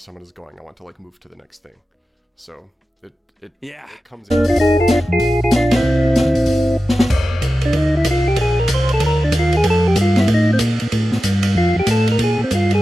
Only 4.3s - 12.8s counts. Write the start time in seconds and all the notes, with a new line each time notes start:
Already playing: F1 D4
4.30 A#3
4.44 D4, open hi-hat
4.50 F4
4.56 F1 D#4, kick, open hi-hat
4.61 G#4
4.80 F4 A4
4.88 D4 F4, snare, closed hi-hat
5.08 F2
5.12 F4 G#4
5.19 A#1, kick, open hi-hat
5.44 F4 G#4
5.51 snare, closed hi-hat
5.56 D4 F4
5.71 C4, snare, ride
5.76 E4
5.83 C2
6.16 snare, closed hi-hat
6.25 D2
6.35 A#1, open hi-hat
6.46 G1, kick, open hi-hat
6.89 snare
6.99 snare
7.10 F1, kick, crash
7.42 C2, kick, hi-hat pedal, ride
7.61 D4, ride
7.73 D2 D#4, kick, ride
7.97 E4
8.04 C2, kick, hi-hat pedal, ride
8.11 F4
8.28 G4
8.36 A#1, kick, ride
8.41 G#4
8.59 A#4
8.68 C2, kick, hi-hat pedal, ride
8.74 C5
8.89 ride
8.94 A4
9.00 D2, kick, ride
9.06 A#4
9.24 D4
9.32 D#2, kick, hi-hat pedal, ride
9.39 F4
9.53 ride
9.57 G#4
9.64 F2, kick, ride
9.70 A4
9.88 G4
9.96 G2, kick, hi-hat pedal, ride
10.01 F4
10.16 E4, snare, ride
10.28 A2, kick, ride
10.34 D#4
10.53 C4
10.59 A#2, kick, hi-hat pedal, ride
10.80 A#2, ride
10.92 A2, kick, ride
11.12 A2, snare
11.23 G2, kick, hi-hat pedal, ride
11.43 ride
11.55 F2 F4, kick
11.76 F2 G4
11.87 A2, kick, hi-hat pedal, ride
11.91 A4
12.08 ride
12.12 A#4
12.19 A#2, kick, ride
12.24 G#4
12.39 A#2
12.44 C4
12.51 G2, kick, hi-hat pedal, ride
12.55 F4
12.71 G#4, ride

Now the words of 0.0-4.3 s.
someone is going, I want to like move to the next thing. So it it Yeah. it comes